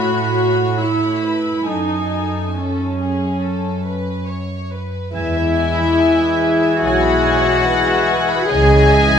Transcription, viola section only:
0.00 0.79 F#4 medium
0.79 1.66 E4 medium
1.66 2.55 D#4 medium
2.54 4.27 C#4 soft
5.15 8.47 E3 soft
5.15 8.47 G#4 soft
8.51 9.18 E3 medium
8.51 9.18 G#4 medium

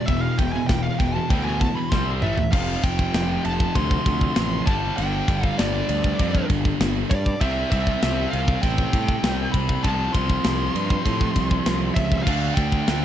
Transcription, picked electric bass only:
0.08 0.27 E1 loud
0.39 0.57 E1 medium
0.69 0.88 E1 medium
1.00 1.18 E1 medium
1.30 1.67 D2 loud
1.92 2.23 C2 medium
2.23 2.42 A1 medium
2.53 2.76 F1 loud
2.83 3.06 F1 medium
3.14 3.37 F1 medium
3.46 3.68 F1 medium
3.75 3.98 D2 medium
4.06 4.29 D2 medium
4.37 4.60 A1 medium
4.67 4.90 G1 medium
4.98 5.21 G1 loud
5.28 5.51 G1 medium
5.60 5.82 G1 medium
5.89 6.12 D2 medium
6.20 6.42 F2 loud
6.50 6.72 G1 medium
6.80 7.03 G1 loud
7.11 7.33 G2 medium
7.41 7.64 C2 loud
7.72 7.94 C2 medium
8.03 8.25 C2 medium
8.33 8.56 C2 medium
8.63 8.86 A1 loud
8.93 9.16 A2 medium
9.23 9.46 C2 medium
9.54 9.77 C2 medium
9.85 10.07 C2 loud
10.15 10.37 C2 medium
10.45 10.68 C2 medium
10.75 10.98 G2 medium
11.06 11.29 A2 medium
11.36 11.59 C2 loud
11.66 11.89 C2 medium
11.96 12.19 C#2 medium
12.27 12.50 D2 loud
12.57 12.80 D2 medium
12.88 13.05 D2 medium

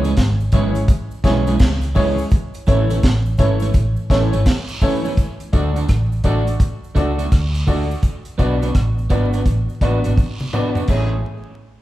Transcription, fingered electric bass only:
0.00 0.13 C#2 loud
0.18 0.49 G#1 loud
0.54 0.85 G#1 medium
1.25 1.56 B1 loud
1.61 2.22 C#2 medium
2.68 2.99 A1 loud
3.04 3.35 A1 loud
3.40 3.70 G#1 medium
3.75 3.95 A1 loud
4.11 4.30 A1 loud
4.34 4.45 G#1 loud
5.54 5.84 D2 medium
5.90 6.20 A1 loud
6.25 6.56 A1 medium
6.96 7.27 C#2 medium
7.33 7.94 D2 loud
8.40 8.70 B1 loud
8.75 9.06 A1 loud
9.11 9.41 G#1 medium
9.46 9.66 A1 medium
9.82 10.01 A1 medium
10.06 10.16 G#1 medium
10.89 11.22 A1 medium

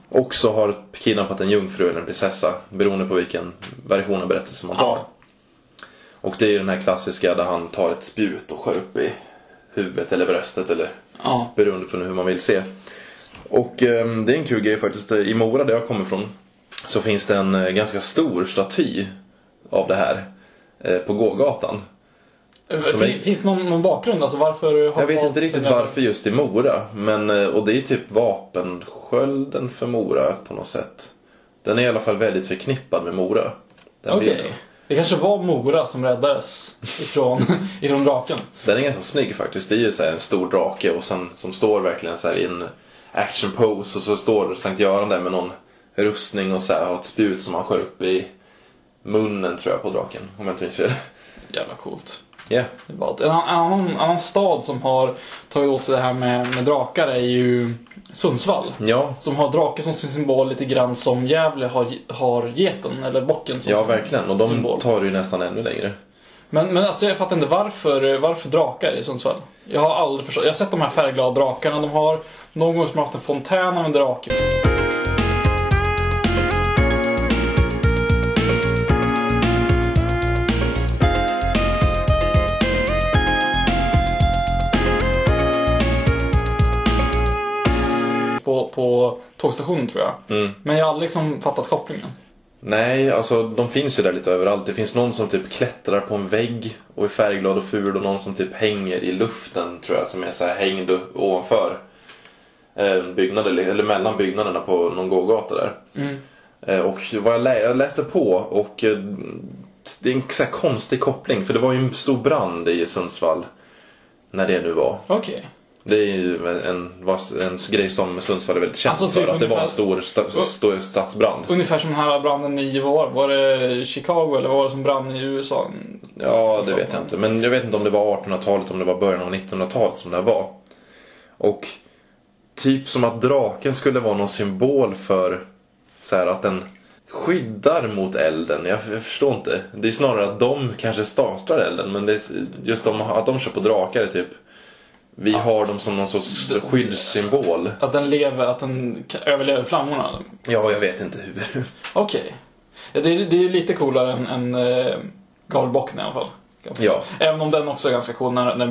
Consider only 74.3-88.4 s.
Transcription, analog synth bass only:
74.38 74.57 F1 loud
74.64 74.84 F1 loud
75.05 75.14 F1 loud
75.18 75.37 F1 loud
75.45 75.64 F1 loud
75.71 75.90 F1 loud
75.97 76.16 F1 loud
76.24 76.43 F1 loud
76.51 76.70 F1 medium
76.77 76.96 A#1 loud
77.17 77.27 A#1 loud
77.30 77.49 A#1 loud
77.57 77.76 A#1 medium
77.83 78.02 A#1 loud
78.10 78.29 A#1 medium
78.37 78.56 A#1 loud
78.63 78.82 A#1 medium
78.90 79.09 A#1 loud
79.29 79.39 A#1 medium
79.43 79.62 A#1 loud
79.69 79.88 A#1 medium
79.96 80.15 A#1 loud
80.22 80.41 A#1 medium
80.48 80.68 A#1 loud
80.75 80.94 A#1 medium
81.02 81.21 F1 loud
81.41 81.51 F1 medium
81.55 81.74 F1 loud
81.81 82.01 F1 loud
82.08 82.27 F1 loud
82.34 82.53 F1 loud
82.61 82.80 F1 medium
82.87 83.07 F1 loud
83.14 83.33 F1 loud
83.53 83.63 F1 loud
83.67 83.86 F1 loud
83.94 84.13 F1 loud
84.20 84.39 F1 loud
84.47 84.66 F1 loud
84.73 84.93 F1 loud
85.00 85.19 F1 medium
85.27 85.46 A#1 loud
85.66 85.76 A#1 loud
85.79 85.99 A#1 loud
86.07 86.26 A#1 loud
86.33 86.52 A#1 loud
86.59 86.78 A#1 medium
86.86 87.05 A#1 loud
87.12 87.31 A#1 medium
87.66 87.84 A#1 loud

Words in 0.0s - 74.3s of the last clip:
också har kidnappat en jungfru eller en prinsessa beroende på vilken version av berättelsen man tar. Ja. Och det är ju den här klassiska där han tar ett spjut och skär upp i huvudet eller bröstet eller Ja. beroende på hur man vill se. Och ehm, det är en kul grej faktiskt. I Mora där jag kommer ifrån så finns det en eh, ganska stor staty av det här eh, på gågatan. Fin, Finns det någon, någon bakgrund? Alltså varför har Jag vet inte riktigt varför just i Mora. Men, eh, och det är typ vapenskölden för Mora på något sätt. Den är i alla fall väldigt förknippad med Mora. Okej. bilden. Det kanske var Mora som räddades ifrån, ifrån draken. Den är ganska snygg faktiskt. Det är ju så här en stor drake och sen, som står verkligen så här i en action pose och så står Sankt Göran där med någon rustning och så här har ett spjut som han skär upp i munnen tror jag på draken. Om jag inte minns fel. Jävla coolt. Ballt. En annan, en annan stad som har tagit åt sig det här med, med drakar är ju Sundsvall. Ja, Som har drake som sin symbol lite grann som Gävle har, har geten eller bocken som ja verkligen. Och de symbol. tar det ju nästan ännu längre. Men, men alltså jag fattar inte varför, varför drakar i Sundsvall? Jag har aldrig förstått. Jag har sett de här färgglada drakarna. De har någon gång som har haft en fontän av en drake